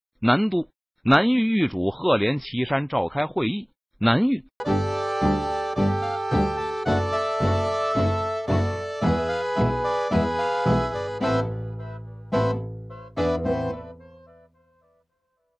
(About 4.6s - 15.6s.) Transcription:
<<
  \new Staff \with { instrumentName = "Bandoneon" } { \time 4/4 \key a \minor \tempo 4 = 109 << { d''2 d''8 f''8 g''8 a''8 | fis''8 e''2~ e''8 d''4 | e''8 f''8 e''8 d''8 e''8 f''8 e''8 d''8 | <b' c'' e''>8 r4. <b' c'' e''>8 r4 <b' d'' e''>8 |
c''8 r2. r8 | } \\ { <g' a'>2 <g' a'>2 | <a' d''>8 a'2~ a'8 a'4 | <gis' b'>2 <gis' b'>2 | r1 |
r1 | } >> }
  \new Staff \with { instrumentName = "String section" } { \time 4/4 \key a \minor <a d' g'>8 r8 <a d' g'>8 r8 <a d' g'>8 r8 <a d' g'>8 r8 | <d' e' fis'>8 r8 <d' e' fis'>8 r8 <d' e' fis'>8 r8 <d' e' fis'>8 r8 | <b e' gis'>8 r8 <b e' gis'>8 r8 <b e' gis'>8 r8 <b e' gis'>8 r8 | <c' e' a'>8 r4. <c' e' a'>8 r4 <d' e' gis'>8 |
<c' a' b'>8 r2. r8 | }
  \new Staff \with { instrumentName = "Nylon-string guitar" } { \time 4/4 \key a \minor <d g d' g'>8 r8 <d g d' g'>8 r8 <d g d' g'>8 r8 <d g d' g'>8 r8 | <d a d' e'>8 r8 <d a d' e'>8 r8 <d a d' e'>8 r8 <d a d' e'>8 r8 | <b, e gis b e'>8 r8 <b, e gis b e'>8 r8 <b, e gis b e'>8 r8 <b, e gis b e'>8 r8 | <a b c'>8 r4. <a b c'>8 r4 <b d' e'>8 |
<a, e b c' e'>8 r2. r8 | }
  \new Staff \with { instrumentName = "Double bass" } { \clef bass \time 4/4 \key a \minor g,,8 r8 d,8 r8 g,,8 r8 d,8 r8 | fis,,8 r8 fis,,8 r8 fis,,8 r8 fis,,8 r8 | e,8 r8 b,,8 r8 e,8 r8 b,,8 g,,8 | a,,8 r4. a,,8 r4 e,8 |
a,,8 r2. r8 | }
>>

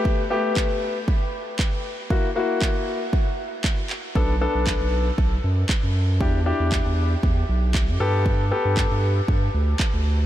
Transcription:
<<
  \new Staff \with { instrumentName = "Grand piano" } { \time 4/4 \key g \lydian \tempo 4 = 117 <a b g'>8 <a b g'>4. r2 | <ais e' fis'>8 <ais e' fis'>4. r2 | <b d' a'>8 <b d' a'>4. r2 | <d' e' g'>8 <d' e' g'>4. r4. <b g' a'>8~ |
<b g' a'>8 <b g' a'>4. r2 | }
  \new Staff \with { instrumentName = "Sub bass" } { \clef bass \time 4/4 \key g \lydian r1 | r1 | b,,8. b,,8 b,,8. b,,8 fis,8 r16 fis,8. | e,8. e,8 e,8. e,8 b,,8. fis,16 g,8~ |
g,8. g,8 g,8. g,8 d,8 r16 d,8. | }
  \new DrumStaff \with { instrumentName = "Drums" } \drummode { \time 4/4 bd4 <hc bd>4 bd4 <hc bd>4 | bd4 <hc bd>4 bd4 <hc bd>8 hc8 | bd4 <hc bd>4 bd4 <hc bd>4 | bd4 <hc bd>4 bd4 <hc bd>4 |
bd4 <hc bd>4 bd4 <hc bd>4 | }
>>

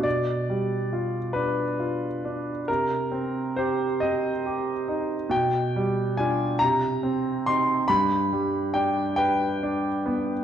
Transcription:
\new Staff \with { instrumentName = "Grand piano" } { \time 12/8 \key g \phrygian \tempo 4. = 46 << { d''4. b'4. bes'4 c''8 ees''4. | g''4 aes''8 bes''4 c'''8 b''4 g''8 g''4. | } \\ { b,8 g8 f'8 d'8 f'8 d'8 c8 c'8 g'8 c'8 g'8 ees'8 | b,8 g8 <d' f'>8 c8 c'8 <c' ees'>8 g,8 g8 d'8 b'8 d'8 b8 | } >> }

